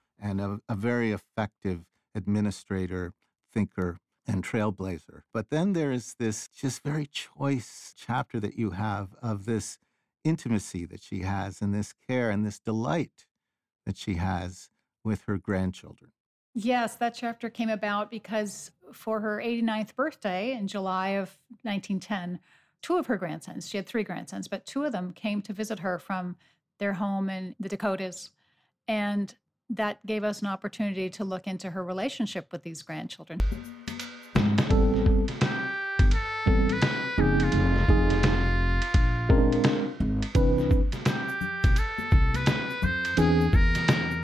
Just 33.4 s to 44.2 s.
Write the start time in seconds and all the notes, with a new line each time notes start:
33.52 high conga, shaker
33.64 shaker
33.88 ride, high conga, shaker
33.99 hi-hat pedal, ride, shaker
34.23 shaker
34.35 G#2, snare, low conga, shaker
34.57 snare, ride, shaker
34.70 A1 G3 B3 C4 A4, kick, ride
34.94 snare
35.06 kick
35.28 snare, ride
35.41 G4, snare, hi-hat pedal, ride
35.99 G1, kick, ride
36.11 A4, ride
36.46 A1 G3 B3 C4 A4, kick
36.69 B4, ride
36.82 snare, hi-hat pedal, ride
37.18 F#1 F3 C4 D#4 G4 G#4
37.40 F4, ride
37.52 F1, ride
37.76 snare
37.88 F1 F3 C4 D#4 G#4, kick
38.10 snare, ride
38.23 snare, hi-hat pedal, ride
38.82 ride
38.94 A#1, kick, ride
39.29 G#3 C4 C#4 A#4, kick
39.36 D4
39.52 ride
39.64 snare, hi-hat pedal, ride
40.00 G#1
40.22 ride
40.35 C2 E3 C4 D4 B4, kick, ride, shaker
40.58 snare, shaker
40.71 kick, high conga, shaker
40.92 snare, ride, shaker
41.05 G4, snare, hi-hat pedal, ride, shaker
41.29 shaker
41.41 low conga, shaker
41.63 B1, kick, ride, shaker
41.76 A4, ride, shaker
41.98 high conga, shaker
42.11 C2, kick, shaker
42.34 B4, ride, high conga, shaker
42.46 snare, hi-hat pedal, ride, shaker
42.70 shaker
42.82 F2 C5, low conga, shaker
43.04 ride, shaker
43.17 E2 E3 C4 D4 G#4, ride, shaker
43.41 shaker
43.53 E2 A#4, kick, high conga, shaker
43.75 snare, ride, shaker
43.88 snare, hi-hat pedal, ride, shaker
44.11 shaker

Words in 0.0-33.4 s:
and a, a very effective administrator, thinker, and trailblazer. But then there is this just very choice chapter that you have of this intimacy that she has and this care and this delight that she has with her grandchildren. Yes, that chapter came about because for her 89th birthday in July of 1910, two of her grandsons, she had three grandsons, but two of them came to visit her from their home in the Dakotas. And that gave us an opportunity to look into her relationship with these grandchildren.